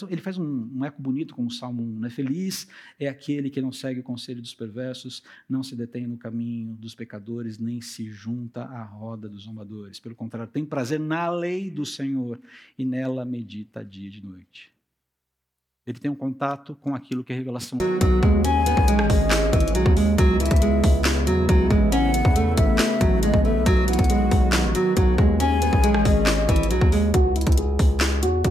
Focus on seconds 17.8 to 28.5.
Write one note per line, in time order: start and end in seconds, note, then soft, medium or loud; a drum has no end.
17.80 18.43 D#3 medium
17.80 17.97 F#3 medium
17.80 18.43 F#3 medium
17.80 18.40 B3 medium
17.80 18.43 F#4 medium
18.01 18.22 B1 loud
18.01 18.18 F#3 medium
18.01 kick medium
18.01 closed hi-hat medium
18.23 18.75 D#2 loud
18.23 18.40 G#3 medium
18.23 kick loud
18.44 20.17 D#3 medium
18.44 21.89 G#3 medium
18.44 18.62 C#4 loud
18.44 20.17 C#4 medium
18.44 20.17 G#4 medium
18.44 19.06 G#5 loud
18.44 closed hi-hat medium
18.66 18.84 B3 medium
18.66 closed hi-hat medium
18.77 19.00 B1 loud
18.77 kick medium
18.88 19.49 G#3 medium
18.88 closed hi-hat medium
18.99 19.09 A1 loud
18.99 cross-stick loud
19.09 19.52 G#1 loud
19.09 19.71 D#5 medium
19.09 kick loud
19.09 open hi-hat medium
19.31 snare loud
19.31 clap medium
19.31 closed hi-hat medium
19.53 19.76 G#1 loud
19.53 19.70 E3 medium
19.53 kick loud
19.53 closed hi-hat medium
19.60 closed hi-hat medium
19.68 closed hi-hat medium
19.75 19.85 B1 loud
19.75 19.92 F#3 medium
19.75 closed hi-hat medium
19.86 20.17 D#2 loud
19.86 kick loud
19.97 20.14 G#3 medium
19.97 open hi-hat medium
20.18 20.50 C#2 loud
20.18 23.63 C#3 medium
20.18 20.36 F#3 loud
20.18 25.36 B3 medium
20.18 23.63 E4 medium
20.18 kick loud
20.18 closed hi-hat medium
20.40 20.57 E3 medium
20.40 21.01 E5 medium
20.40 closed hi-hat medium
20.46 closed hi-hat medium
20.51 20.82 C#2 loud
20.51 kick medium
20.51 closed hi-hat medium
20.56 closed hi-hat medium
20.62 21.23 G#3 medium
20.62 closed hi-hat medium
20.84 21.29 C#2 loud
20.84 kick loud
20.84 open hi-hat medium
21.05 snare loud
21.05 clap medium
21.05 closed hi-hat medium
21.27 21.48 E2 loud
21.27 21.44 F#3 medium
21.27 closed hi-hat medium
21.49 21.70 C#2 loud
21.49 21.66 F#3 medium
21.49 kick loud
21.49 closed hi-hat medium
21.70 22.23 A1 loud
21.70 21.88 G#3 medium
21.70 kick loud
21.92 23.65 A3 medium
21.92 22.09 C#4 loud
21.92 22.53 F#5 loud
21.92 closed hi-hat medium
22.14 22.31 B3 medium
22.14 closed hi-hat medium
22.25 22.56 E2 loud
22.25 kick medium
22.36 22.97 A3 medium
22.36 closed hi-hat medium
22.57 22.78 A1 loud
22.57 23.19 E5 loud
22.57 kick loud
22.57 closed hi-hat medium
22.79 snare loud
22.79 clap medium
22.79 closed hi-hat medium
23.01 23.32 A1 loud
23.01 23.18 F#3 medium
23.01 kick loud
23.01 closed hi-hat medium
23.23 23.40 G#3 medium
23.23 23.43 D#5 medium
23.23 closed hi-hat medium
23.34 23.57 A1 loud
23.34 kick loud
23.44 23.62 A3 medium
23.44 23.65 E5 medium
23.55 23.66 B1 loud
23.66 23.98 B1 loud
23.66 27.11 D#3 medium
23.66 23.84 F#3 loud
23.66 25.38 F#3 medium
23.66 25.38 F#4 loud
23.66 kick loud
23.66 closed hi-hat medium
23.88 24.05 E3 medium
23.88 24.49 F#5 medium
23.88 closed hi-hat medium
23.93 closed hi-hat medium
23.99 24.30 B1 loud
23.99 kick loud
23.99 closed hi-hat medium
24.04 closed hi-hat medium
24.10 24.71 G#3 medium
24.10 closed hi-hat medium
24.31 24.66 B1 loud
24.31 kick loud
24.31 open hi-hat medium
24.53 snare loud
24.53 clap loud
24.53 closed hi-hat medium
24.64 24.74 A1 loud
24.75 24.92 F#3 medium
24.75 closed hi-hat medium
24.97 25.18 B1 loud
24.97 25.14 F#3 medium
24.97 kick medium
24.97 closed hi-hat medium
25.18 25.71 D#2 loud
25.18 25.36 G#3 medium
25.18 kick loud
25.40 27.12 G#3 medium
25.40 25.57 C#4 loud
25.40 27.12 C#4 medium
25.40 27.12 G#4 medium
25.40 26.02 G#5 loud
25.40 closed hi-hat medium
25.62 25.79 B3 medium
25.62 closed hi-hat medium
25.73 25.96 B1 loud
25.73 kick medium
25.84 26.45 G#3 medium
25.84 closed hi-hat medium
25.94 26.05 A1 loud
25.94 cross-stick loud
26.05 26.47 G#1 loud
26.05 26.66 D#5 medium
26.05 kick loud
26.05 open hi-hat medium
26.27 snare loud
26.27 clap loud
26.27 closed hi-hat medium
26.49 26.72 G#1 loud
26.49 26.66 E3 medium
26.49 kick loud
26.49 closed hi-hat medium
26.56 closed hi-hat medium
26.63 closed hi-hat medium
26.71 26.81 B1 loud
26.71 26.88 F#3 medium
26.71 closed hi-hat medium
26.81 27.13 D#2 loud
26.81 kick loud
26.92 27.10 G#3 medium
26.92 open hi-hat medium
27.14 27.45 C#2 loud
27.14 27.31 F#4 loud
27.14 kick loud
27.14 closed hi-hat medium
27.36 27.53 E4 medium
27.36 closed hi-hat medium
27.41 closed hi-hat medium
27.47 27.78 C#2 loud
27.47 kick medium
27.47 closed hi-hat medium
27.52 closed hi-hat medium
27.58 28.19 G#4 medium
27.58 closed hi-hat medium
27.79 28.24 C#2 loud
27.79 kick medium
27.79 open hi-hat medium
28.00 snare loud
28.00 clap medium
28.00 closed hi-hat medium
28.23 28.43 E2 loud
28.23 28.40 F#4 medium
28.23 closed hi-hat medium
28.44 28.50 C#2 loud
28.44 28.50 F#4 medium
28.44 kick medium
28.44 closed hi-hat medium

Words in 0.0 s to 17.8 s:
ele faz um, um, eco bonito com o Salmo 1. Né? Feliz é aquele que não segue o conselho dos perversos, não se detém no caminho dos pecadores, nem se junta à roda dos zombadores. Pelo contrário, tem prazer na lei do Senhor e nela medita dia e de noite. Ele tem um contato com aquilo que é revelação